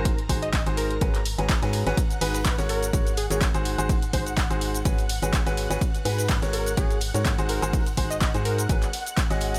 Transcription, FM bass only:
X:1
M:4/4
L:1/16
Q:"Swing 16ths" 1/4=125
K:G#m
V:1 name="FM bass" clef=bass
G,,,2 G,,,3 G,,,3 G,,,3 G,,,2 G,,2 G,,, | z2 G,,,3 G,,,3 G,,,3 G,,,2 G,,,2 G,,,- | G,,,2 G,,,3 G,,,3 G,,,3 G,,,2 G,,,2 G,,, | z2 G,,3 G,,,3 G,,,3 G,,2 G,,,2 G,,,- |
G,,,2 G,,,3 G,,3 G,,, z4 G,,,3 |]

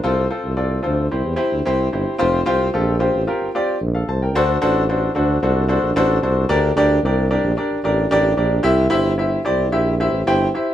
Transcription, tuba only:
X:1
M:4/4
L:1/16
Q:1/4=112
K:F
V:1 name="Tuba" clef=bass
C,,2 z C,,3 D,,2 C,, E,, z D,, C,,2 G,,, z | F,,,2 C,,2 B,,,3 A,,, z G,,, z2 B,,,2 C,,2 | D,,2 A,,,4 D,,2 C,,3 B,,, A,,,2 C,,2 | D,,2 D,,2 C,,3 B,,, z A,,, A,,,2 A,,,2 B,,,2 |
C,,2 G,,,4 C,,2 B,,,3 A,,, G,,,2 z2 |]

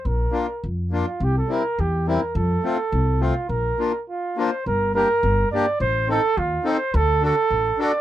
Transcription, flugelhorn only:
X:1
M:2/4
L:1/16
Q:1/4=105
K:Bb
V:1 name="Flugelhorn"
B4 z2 F2 | G A B2 G2 B2 | A6 F2 | B4 F2 c2 |
[K:Gm] B2 B4 d2 | c2 A2 F2 c2 | A2 A4 d2 |]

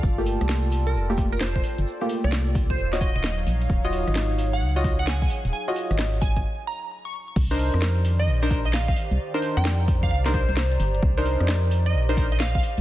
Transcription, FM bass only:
X:1
M:4/4
L:1/16
Q:"Swing 16ths" 1/4=131
K:Cm
V:1 name="FM bass" clef=bass
G,,,3 C,,4- C,, F,,,6 z G,,, | z3 C,,4- C,, E,,,3 E,,,3 B,,,2 | E,,,3 A,,,4- A,,, _D,,6 z E,,, | z3 A,,,4- A,,, z8 |
C,,3 F,,4- F,, B,,,6 z C,, | z3 F,,4- F,, C,,3 C,,3 G,,,2 | C,,3 F,,4- F,, B,,,6 z2 |]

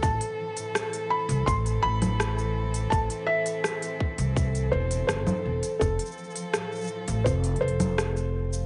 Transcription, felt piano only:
X:1
M:4/4
L:1/8
Q:1/4=83
K:Am
V:1 name="Felt piano"
a3 b c' b3 | a e4 c c2 | A4 c c3 |]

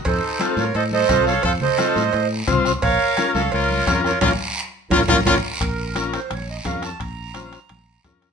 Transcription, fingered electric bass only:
X:1
M:4/4
L:1/8
Q:1/4=173
K:Bbm
V:1 name="Fingered electric bass" clef=bass
F,, z2 =A,, A,,2 C,,2 | F,, z2 =A,, A,,2 C,,2 | B,,, z2 D,, D,,2 F,,2 | B,,, z3 B,,, B,,, B,,, z |
B,,,4 B,,,2 F,,2 | B,,,4 B,,,2 F,,2 |]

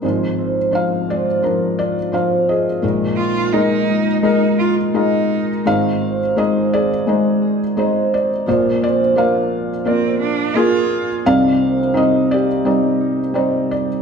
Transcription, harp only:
X:1
M:4/4
L:1/16
Q:1/4=86
K:Ablyd
V:1 name="Harp"
A,2 C4 [A,CF]4 F2 C2 F2 | E,2 E4 [A,EF]4 F2 E2 F2 | E,2 C2 [A,CA]4 A,2 A2 [A,CA]4 | F,2 C D [B,DF]4 B,2 F2 [B,DF]4 |
G,2 C D [G,E]4 G,2 E2 [G,E]4 |]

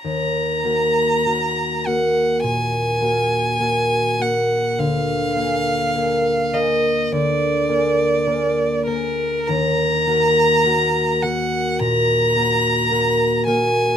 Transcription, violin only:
X:1
M:4/4
L:1/8
Q:1/4=52
K:Ebm
V:1 name="Violin"
b3 g a3 g | f3 e =d3 B | b3 g b3 a |]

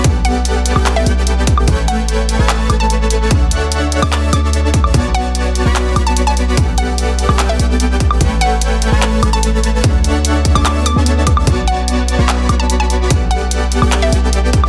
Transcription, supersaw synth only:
X:1
M:4/4
L:1/16
Q:1/4=147
K:D
V:1 name="Supersaw synth"
[B,GAdf]6- [B,GAdf] [B,GAdg]3 [B,GAdg]6 | [A,ABcg]6- [A,ABcg] [A,ABca]3 [A,ABca]6 | [DAcef]6- [DAcef] [DAcea]3 [DAcea]6 | [B,Fcda]6- [B,Fcda] [B,Fcdb]3 [B,Fcdb]6 |
[B,GAdf]6- [B,GAdf] [B,GAdg]3 [B,GAdg]6 | [A,ABcg]6- [A,ABcg] [A,ABca]3 [A,ABca]6 | [DAcef]6- [DAcef] [DAcea]3 z [DAcea]4- [DAcea] | [B,Fcda]6- [B,Fcda] [B,Fcdb]3 [B,Fcdb]6 |
[B,GAdf]6- [B,GAdf] [B,GAdg]3 [B,GAdg]6 |]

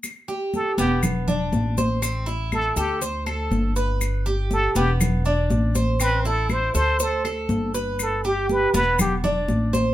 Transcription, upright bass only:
X:1
M:4/4
L:1/8
Q:1/4=121
K:G
V:1 name="Upright bass" clef=bass
z3 E,,,3 A,,,2- | A,,,3 D,,3 G,,,2- | G,,,3 E,,,3 A,,,2- | A,,,3 D,,3 G,,,2- |
G,,,3 E,,,3 A,,,2 |]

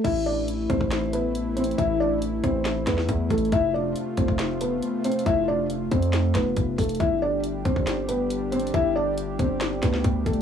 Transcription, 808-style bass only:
X:1
M:4/4
L:1/16
Q:1/4=138
K:Am
V:1 name="808-style bass" clef=bass
A,,,6 A,,, A,,,8- A,,, | A,,,6 A,,,4 E,,2 E,,2 A,,,2 | F,,,4 z2 F,,, F,,,4- F,,, z4 | F,,,6 F,,4 F,,,2 F,,,2 F,,,2 |
G,,,6 G,,, G,,,8- G,,, | G,,,6 G,,,4 D,,2 D,,2 G,,,2 |]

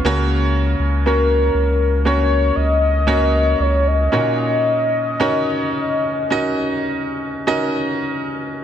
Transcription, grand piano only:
X:1
M:4/4
L:1/8
Q:1/4=56
K:Ebm
V:1 name="Grand piano"
[B,DGBd]2 [B,DGBd]2 [B,DGBd]2 [B,DGBd]2 | [DEGBd]2 [DEGBd]2 [DEGBe]2 [DEGBe]2 |]
V:2 name="Grand piano" clef=bass
D,3 z4 z | B,,3 z4 z |]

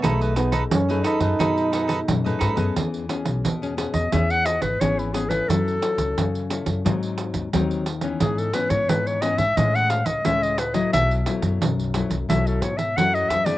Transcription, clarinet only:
X:1
M:4/4
L:1/16
Q:1/4=88
K:Bmix
V:1 name="Clarinet"
z16 | z6 z d e f d B c E G B | A6 z8 z2 | G A B c B c d e d f =f d e d B d |
e2 z6 e A c e f d e =d |]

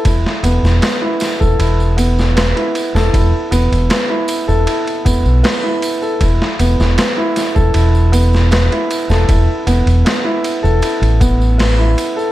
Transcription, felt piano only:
X:1
M:4/4
L:1/16
Q:1/4=78
K:Clyd
V:1 name="Felt piano"
E2 B,2 B E2 A E2 B,2 B E2 A | E2 B,2 B E2 A E2 B,2 B E2 A | E2 B,2 B E2 A E2 B,2 B E2 A | E2 B,2 B E2 A E2 B,2 B E2 A |]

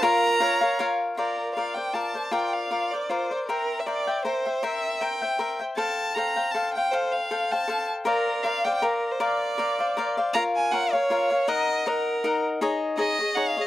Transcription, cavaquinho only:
X:1
M:3/4
L:1/8
Q:"Swing" 1/4=157
K:Bbm
V:1 name="Cavaquinho"
[FBdf]2 [FBdf] [Bdf] [FBdf]2 | [K:Bb] [FBcd]2 [FBcd] [Bcd] [FBcd] [Bcd] | [FBcd]2 [FBcd] [Bcd] [FBcd] [Bcd] | [Bc=eg]2 [Bceg] [ceg] [Bceg] [ceg] |
[Bc=eg]2 [Bceg] [ceg] [Bceg] [ceg] | [Acfg]2 [Acfg] [cfg] [Acfg] [cfg] | [Acfg]2 [Acfg] [cfg] [Acfg]2 | [Bcdf]2 [Bcdf] [cdf] [Bcdf]2 |
[Bcdf]2 [Bcdf] [cdf] [Bcdf] [cdf] | [K:Bbm] [FBdf]2 [FBdf] [Bdf] [FBdf] [Bdf] | [EBeg]2 [EBeg]2 [EBeg]2 | [EAde]2 [EAde] [Ade] [EAde] [Ade] |]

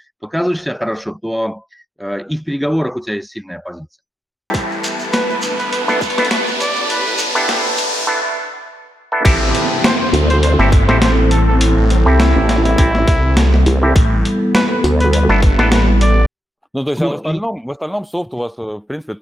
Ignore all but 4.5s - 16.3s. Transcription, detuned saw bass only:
X:1
M:4/4
L:1/16
Q:"Swing 16ths" 1/4=102
K:Am
V:1 name="Detuned saw bass" clef=bass
A,,,2 z4 D,,3 G,,,2 A,,,4- A,,,- | A,,, A,,,2 A,,,2 A,,,3 z8 | A,,,2 z6 z G,,,2 A,,,4- A,,,- | A,,, A,,,2 C,,2 z4 z C,,4 z2 |
A,,,2 z6 z G,,,2 A,,,4- A,,, |]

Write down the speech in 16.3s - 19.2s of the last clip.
Ну, то есть, а в, остальном, в остальном софт у вас, э, в принципе, это